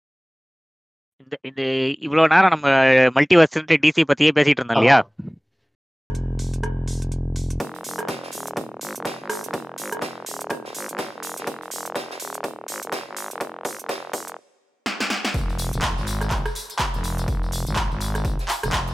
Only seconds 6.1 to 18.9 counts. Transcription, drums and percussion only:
6.15 closed hi-hat
6.39 open hi-hat
6.54 closed hi-hat
6.63 cross-stick, closed hi-hat
6.88 open hi-hat
7.02 closed hi-hat
7.12 closed hi-hat
7.36 open hi-hat
7.50 closed hi-hat
7.60 kick, closed hi-hat
7.75 closed hi-hat
7.84 closed hi-hat, open hi-hat
7.99 cross-stick, closed hi-hat
8.08 kick, snare, closed hi-hat
8.23 snare
8.31 closed hi-hat, open hi-hat
8.47 closed hi-hat
8.57 kick, closed hi-hat
8.81 closed hi-hat, open hi-hat
8.96 closed hi-hat
9.05 kick, snare, closed hi-hat
9.29 cross-stick, closed hi-hat, open hi-hat
9.44 closed hi-hat
9.54 kick, closed hi-hat
9.78 closed hi-hat, open hi-hat
9.92 cross-stick, closed hi-hat
10.01 kick, snare, closed hi-hat
10.26 closed hi-hat, open hi-hat
10.41 closed hi-hat
10.50 kick, cross-stick, closed hi-hat
10.65 snare
10.75 closed hi-hat, open hi-hat
10.89 closed hi-hat
10.98 kick, snare, closed hi-hat
11.23 closed hi-hat, open hi-hat
11.37 snare, closed hi-hat
11.47 kick, closed hi-hat
11.62 closed hi-hat
11.71 closed hi-hat, open hi-hat
11.86 closed hi-hat
11.95 kick, snare, closed hi-hat
12.10 snare
12.20 closed hi-hat, open hi-hat
12.34 closed hi-hat
12.44 kick, closed hi-hat
12.68 closed hi-hat, open hi-hat
12.83 closed hi-hat
12.92 kick, snare, closed hi-hat
13.16 closed hi-hat, open hi-hat
13.31 closed hi-hat
13.40 kick, closed hi-hat
13.65 kick, closed hi-hat, open hi-hat
13.79 closed hi-hat
13.89 kick, snare, closed hi-hat
14.13 kick, closed hi-hat, open hi-hat
14.28 closed hi-hat
14.86 snare
15.00 snare
15.10 snare
15.25 snare
15.34 kick, closed hi-hat, tambourine
15.49 closed hi-hat, tambourine
15.59 closed hi-hat, open hi-hat, tambourine
15.73 closed hi-hat, tambourine
15.82 kick, snare, clap, closed hi-hat, tambourine
15.98 snare, tambourine
16.06 closed hi-hat, open hi-hat, tambourine
16.21 cross-stick, closed hi-hat, tambourine
16.31 kick, clap, closed hi-hat, tambourine
16.46 cross-stick, closed hi-hat, tambourine
16.55 closed hi-hat, open hi-hat, tambourine
16.70 closed hi-hat, tambourine
16.79 kick, snare, clap, closed hi-hat, tambourine
16.94 closed hi-hat, tambourine
17.04 closed hi-hat, open hi-hat, tambourine
17.18 closed hi-hat, tambourine
17.28 kick, closed hi-hat, tambourine
17.43 tambourine
17.52 closed hi-hat, open hi-hat, tambourine
17.67 closed hi-hat, tambourine
17.75 kick, snare, clap, closed hi-hat, tambourine
17.92 tambourine
18.01 closed hi-hat, open hi-hat, tambourine
18.15 cross-stick, closed hi-hat, tambourine
18.25 kick, closed hi-hat, tambourine
18.39 snare, closed hi-hat, tambourine
18.48 clap, closed hi-hat, open hi-hat, tambourine
18.63 cross-stick, closed hi-hat, tambourine
18.73 kick, snare, clap, closed hi-hat, tambourine
18.88 closed hi-hat, tambourine

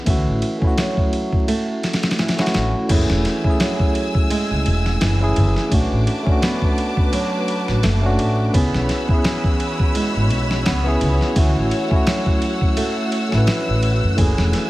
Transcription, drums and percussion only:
0.06 kick, ride
0.42 ride
0.62 kick
0.78 snare, ride
0.97 kick
1.13 ride
1.33 kick
1.48 ride
1.83 snare, ride
1.93 snare, ride
2.03 snare, ride
2.11 snare, ride
2.19 snare, ride
2.28 snare, ride
2.39 snare, ride
2.46 snare, ride
2.54 snare, ride
2.89 kick, crash, ride
3.10 snare
3.25 snare, ride
3.44 kick
3.60 snare, ride
3.80 kick
3.95 ride
4.15 kick
4.30 ride
4.66 ride
4.86 snare
5.01 snare, ride
5.36 ride
5.57 snare
5.72 kick, ride
6.07 ride
6.27 kick
6.42 snare, ride
6.62 kick
6.78 ride
6.97 kick
7.13 ride
7.48 ride
7.68 snare
7.83 snare, ride
8.19 ride
8.54 kick, ride
8.74 snare
8.89 snare, ride
9.09 kick
9.24 snare, ride
9.44 kick
9.60 ride
9.79 kick
9.95 ride
10.30 ride
10.51 snare
10.66 snare, ride
11.01 ride
11.21 snare
11.36 kick, ride
11.71 ride
11.91 kick
12.07 snare, ride
12.26 kick
12.42 ride
12.61 kick
12.77 ride
13.12 ride
13.32 snare
13.47 snare, ride
13.83 ride
14.18 kick, ride
14.38 snare
14.53 snare, ride

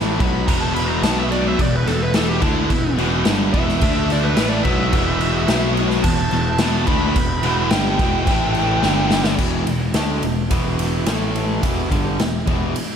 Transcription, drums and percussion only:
0.20 kick, crash
0.48 kick, crash
0.76 crash
1.03 snare, crash
1.32 crash
1.59 kick, crash
1.87 snare, crash
2.14 snare, crash
2.42 kick, crash
2.70 kick, crash
2.98 crash
3.25 snare, crash
3.54 kick, crash
3.69 snare
3.81 kick, crash
4.10 snare, crash
4.37 snare, crash
4.65 kick, crash
4.93 kick, crash
5.21 crash
5.48 snare, crash
5.77 crash
5.90 snare
6.04 kick, crash
6.31 crash
6.58 snare, crash
6.87 kick, crash
7.16 kick, crash
7.43 crash
7.71 snare, crash
7.99 kick, crash
8.27 kick, crash
8.55 crash
8.83 snare
9.11 snare
9.24 snare
9.38 kick, crash
9.67 ride
9.94 snare, ride
10.23 ride
10.51 kick, ride
10.79 ride
11.06 snare, ride
11.35 ride
11.63 kick, ride
11.91 kick, ride
12.19 snare, ride
12.47 kick, ride
12.76 ride

